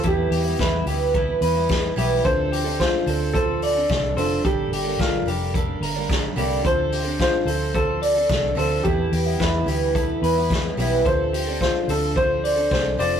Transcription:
<<
  \new Staff \with { instrumentName = "Upright piano" } { \time 4/4 \key d \minor \tempo 4 = 109 g'4 b'2~ b'8 r8 | c''4 c''4 a'4. a'8 | g'4 bes'2~ bes'8 r8 | c''4 c''4 a'4. a'8 |
g'4 b'2~ b'8 r8 | c''4 c''8 a'8 c''4 c''8 d''8 | }
  \new Staff \with { instrumentName = "Clean electric guitar" } { \time 4/4 \key d \minor a'8 g'8 e'8 g'8 a'8 b'4 g'8 | a'8 g'8 f'8 a'8 c''8 d''4 c''8 | a'8 g'8 f'8 g'8 a'8 bes'4 g'8 | a'8 g'8 f'8 a'8 c''8 d''4 c''8 |
a'8 g'8 e'8 g'8 a'8 b'4 g'8 | a'8 g'8 f'8 a'8 c''8 d''4 c''8 | }
  \new Staff \with { instrumentName = "Twelve-string acoustic guitar" } { \time 4/4 \key d \minor <e g b e'>8. <g b e'>8. <e g b e'>8 <e g b e'>8. <g b e'>8. <e g b e'>8 | <f c' d' a'>8. <c' d' a'>8. <f c' d' a'>8 <f c' d' a'>8. <c' d' a'>8. <d f c' d' a'>8 | <g bes d' a'>8. <g bes d' a'>8. <g bes d' a'>8 <g bes d'>8. <g bes d'>8. <g, d g bes d' a'>8 | <f c' d' a'>8. <c' d' a'>8. <f c' d' a'>8 <f c' d' a'>8. <c' d' a'>8. <d f c' d' a'>8 |
<e g b e'>8. <g b e'>8. <e g b e'>8 <e g b e'>8. <g b e'>8. <e g b e'>8 | <f c' d' a'>8. <c' d' a'>8. <f c' d' a'>8 <f c' d' a'>8. <c' d' a'>8. <d f c' d' a'>8 | }
  \new Staff \with { instrumentName = "Fingered electric bass" } { \clef bass \time 4/4 \key d \minor e,8 e,8 e,8 d,4 e,4 b,,8 | d,4~ d,16 r16 d,4. c,8 f,,8 | g,,8 g,,8 g,,8 f,,4 g,,4 c,8 | d,4~ d,16 r16 d,4. c,8 d,8 |
e,8 e,8 e,8 d,4 e,4 b,,8 | d,4~ d,16 r16 d,4. c,8 f,,8 | }
  \new DrumStaff \with { instrumentName = "Drums" } \drummode { \time 4/4 <hh bd>8 hho8 <hh bd sn>8 hho8 <hh bd>8 hho8 <hh bd sn>8 hho8 | <hh bd>8 hho8 <hh bd sn>8 hho8 <hh bd>8 hho8 <hh bd sn>8 hho8 | <hh bd>8 hho8 <hh bd sn>8 hho8 <hh bd>8 hho8 <hh bd sn>8 hho8 | <hh bd>8 hho8 <hh bd sn>8 hho8 <hh bd>8 hho8 <hh bd sn>8 hho8 |
<hh bd>8 hho8 <hh bd sn>8 hho8 <hh bd>8 hho8 <hh bd sn>8 hho8 | <hh bd>8 hho8 <hh bd sn>8 hho8 <hh bd>8 hho8 <hh bd sn>8 hho8 | }
>>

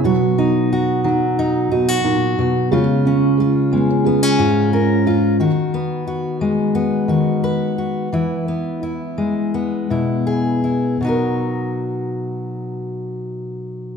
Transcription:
<<
  \new Staff \with { instrumentName = "Steel-string acoustic guitar" } { \time 4/4 \key b \major \tempo 4 = 88 << { fis'8 dis'8 fis'4 dis'8 dis'16 fis'4~ fis'16 | eis'8 cis'8 eis'4 b16 cis'16 eis'8 ais'8 eis'8 | fis'8 b8 fis'4 b8 fis'8 b'8 fis'8 | e'8 b8 e'4 b8 e'8 gis'8 e'8 |
<fis dis' fis' ais'>1 | } \\ { b,4. fis4 b,8 ais,8 b,8 | cis4. gis4 gis,4. | dis4. gis4 dis4. | e4. gis4 b,4. |
b,1 | } >> }
  \new Staff \with { instrumentName = "Felt piano" } { \time 4/4 \key b \major fis8 dis'4 dis'4 fis'8 dis'8 fis'8 | gis8 cis'8 gis8 b16 cis'16 gis8 eis'8 cis'8 eis'8 | r1 | r1 |
r1 | }
>>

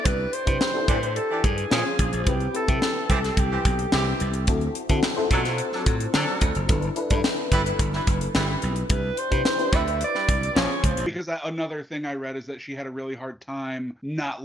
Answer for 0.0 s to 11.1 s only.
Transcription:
<<
  \new Staff \with { instrumentName = "Alto saxophone" } { \time 4/4 \key c \lydian \tempo 4 = 108 b'8 c''4. a'8 gis'4. | g'8 a'4. g'4. r8 | r1 | r1 |
b'8 c''4 e''8 d''4 des''8 c''8 | }
  \new Staff \with { instrumentName = "FM electric piano" } { \time 4/4 \key c \lydian <d' e' g' b'>8 r16 <d' e' g' b'>8 <d' e' g' a'>4. r16 <des' f' aes' b' c''>8. r16 | <c' e' g' b'>8 <c' e' g' b'>16 <c' e' g' a'>4. r4. r16 | <c' e' fis' a'>8 r16 <c' e' fis' a'>8 <e' f' fis' a' c''>4. r4 r16 | <d' e' a' b'>8 <d' e' a' b'>16 <d' e' a' b'>4. r4. r16 |
<d' e' g' b'>8 r16 <d' e' g' b'>8 <d' e' g' b'>4. r16 <des' f' aes' c''>8. r16 | }
  \new Staff \with { instrumentName = "Horn section" } { \time 4/4 \key c \lydian r4. <e d' g'>16 r8 <e d' g'>16 r8 <f des' aes'>8. r16 | r4. <e c' g'>16 r8 <e c' g'>16 r8 <e c' g'>8. r16 | r4. <fis d' a'>16 r8 <fis d' a'>16 r8 <fis d' a'>8. r16 | r4. <g e' b'>16 r8 <g e' b'>16 r8 <g e' b'>8. r16 |
r4. <g e' b'>16 r8 <g e' b'>16 r8 <f des' aes'>8. r16 | }
  \new Staff \with { instrumentName = "Slap bass" } { \clef bass \time 4/4 \key c \lydian c,8 r16 c16 r8 a,8. r16 g,8 bes,16 r16 bes,,16 bes,,16 | c,8 r16 c16 r8 c,8 c,8 b,,8 c,8 c,8 | d,8 r16 d16 r8 b,8. r16 a,8 d16 r16 d,16 fis,,16 | g,,8 r16 g,16 r8 g,,8 g,,8 fis,,8 g,,8 b,,8 |
c,8 r16 c16 r8 d,8. r16 c,8 bes,,16 r16 des,16 bes,,16 | }
  \new DrumStaff \with { instrumentName = "Drums" } \drummode { \time 4/4 <hh bd>8 hh16 <hh bd>16 sn8 <hh bd>16 hh16 hh8 <hh bd>16 hh16 sn8 <hh bd>16 hh16 | <hh bd>16 hh16 hh16 <hh bd>16 sn8 <hh bd>16 <hh sn>16 <hh bd>8 <hh bd>16 hh16 sn8 hh16 hh16 | <hh bd>16 hh16 hh16 <hh bd>16 sn8 <hh bd>16 <hh sn>16 hh16 sn16 <hh bd>16 hh16 sn8 <hh bd>16 hh16 | <hh bd>16 hh16 hh16 <hh bd>16 sn8 <hh bd>16 hh16 <hh bd>16 sn16 <hh bd>16 hh16 sn8 hh16 hh16 |
<hh bd>8 hh16 <hh bd>16 sn16 hh16 <hh bd>16 hh16 hh16 sn16 <hh bd>16 hh16 sn8 <hh bd>16 hh16 | }
>>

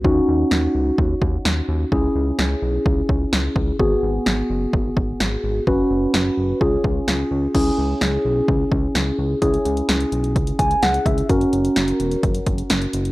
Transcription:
<<
  \new Staff \with { instrumentName = "Tine electric piano" } { \time 4/4 \key cis \dorian \tempo 4 = 128 << { r1 | r1 | r1 | r1 |
r1 | r2 r8 gis''8 fis''8 e''8 | r1 | } \\ { <cis' dis' fis'>1 | <cis' e' gis'>1 | <b fis' gis'>1 | <cis' fis' b'>2 <cis' eis' gis'>2 |
<cis' e' gis'>1 | <cis' e' gis'>1 | <cis' fis' ais'>1 | } >> }
  \new Staff \with { instrumentName = "Analog synth bass" } { \clef bass \time 4/4 \key cis \dorian dis,8 dis,8 dis,8 cis,8 dis,8 dis,8 dis,8 dis,8 | cis,8 cis,8 cis,8 b,,8 cis,8 cis,8 cis,8 cis,8 | gis,,8 gis,,8 gis,,8 fis,,8 gis,,8 gis,,8 gis,,8 gis,,8 | fis,,8 fis,,8 fis,,8 fis,,8 cis,8 cis,8 cis,8 cis,8 |
cis,8 cis,8 cis,8 b,,8 cis,8 cis,8 cis,8 cis,8 | cis,8 cis,8 cis,8 b,,8 cis,8 cis,8 cis,8 cis,8 | fis,,8 fis,,8 fis,,8 e,,8 fis,,8 fis,,8 fis,,8 fis,,8 | }
  \new DrumStaff \with { instrumentName = "Drums" } \drummode { \time 4/4 bd4 sn4 bd8 bd8 sn4 | bd4 sn4 bd8 bd8 sn8 bd8 | bd4 sn4 bd8 bd8 sn4 | bd4 sn4 bd8 bd8 sn4 |
<cymc bd>4 sn4 bd8 bd8 sn4 | <hh bd>16 hh16 hh16 hh16 <hh sn>16 hh16 hh16 hh16 <hh bd>16 hh16 <hh bd>16 hh16 <hh sn>16 hh16 <hh bd>16 hh16 | <hh bd>16 hh16 hh16 hh16 <hh sn>16 hh16 hh16 hh16 <hh bd>16 hh16 <hh bd>16 hh16 <hh sn>16 hh16 hh16 hh16 | }
>>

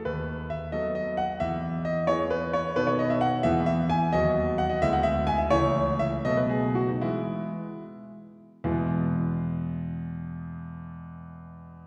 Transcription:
<<
  \new Staff \with { instrumentName = "Grand piano" } { \time 6/8 \key e \major \tempo 4. = 85 b'4 e''8 dis''8 dis''8 fis''8 | e''4 dis''8 cis''8 b'8 cis''8 | b'16 cis''16 dis''16 e''16 fis''8 e''8 e''8 gis''8 | dis''4 fis''16 dis''16 e''16 fis''16 e''8 gis''16 e''16 |
cis''4 e''8 dis''16 b'16 gis'8 fis'16 dis'16 | e'4. r4. | <e, b, gis b e' gis'>2.~ | <e, b, gis b e' gis'>2. | }
  \new Staff \with { instrumentName = "Grand piano" } { \clef bass \time 6/8 \key e \major dis,4. <fis b a'>4. | e,4. <e b gis'>4. | <b, dis b a'>4. <e, e b gis'>4. | <dis, fis b fis'>4. <d, gis b e'>4. |
<cis, e a e'>4. <b, fis a b>4. | <e gis b>4. r4. | r2. | r2. | }
>>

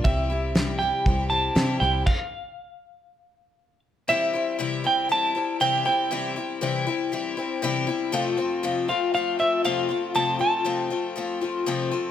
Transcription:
<<
  \new Staff \with { instrumentName = "Clean electric guitar" } { \time 4/4 \key c \major \tempo 4 = 119 e''4. g''4 a''4 g''8 | f''2.~ f''8 r8 | e''4 r8 g''8 a''4 g''8 g''8~ | g''4. r2 r8 |
r4. f''8 f''8 e''8 f''4 | a''8 a''2 r4. | }
  \new Staff \with { instrumentName = "Steel-string acoustic guitar" } { \time 4/4 \key c \major << { g'8 e'4 g'4 c''4 g'8 | r1 | r1 | r1 |
r1 | r1 | } \\ { c4 g4 g4 g4 | r1 | r1 | r1 |
r1 | r1 | } >> }
  \new Staff \with { instrumentName = "Twelve-string acoustic guitar" } { \time 4/4 \key c \major <c e g c' e'>8 <g c' e'>8 <c e g c' e'>8 <g c' e'>8 <e g c' e'>8 <g c' e'>8 <c e g c' e'>8 <g c' e'>8 | r1 | <c e g c' e'>8 <g c' e'>8 <c e g c' e'>8 <g c' e'>8 <e g c' e'>8 <g c' e'>8 <c e g c' e'>8 <g c' e'>8 | <c e g c' e'>8 <g c' e'>8 <c e g c' e'>8 <g c' e'>8 <e g c' e'>8 <g c' e'>8 <c e g c' e'>8 <g c' e'>8 |
<f, c f a c' f'>8 <f a c' f'>8 <f, c f a c' f'>8 <f a c' f'>8 <f a c' f'>8 <f a c' f'>8 <f, c f a c' f'>8 <f a c' f'>8 | <f, c f a c' f'>8 <f a c' f'>8 <f, c f a c' f'>8 <f a c' f'>8 <f a c' f'>8 <f a c' f'>8 <f, c f a c' f'>8 <f a c' f'>8 | }
  \new Staff \with { instrumentName = "Fingered electric bass" } { \clef bass \time 4/4 \key c \major c,2 c,4 c8 c,8 | r1 | r1 | r1 |
r1 | r1 | }
  \new DrumStaff \with { instrumentName = "Drums" } \drummode { \time 4/4 bd4 sn4 bd4 sn4 | <cymc bd>4 r4 r4 r4 | r4 r4 r4 r4 | r4 r4 r4 r4 |
r4 r4 r4 r4 | r4 r4 r4 r4 | }
>>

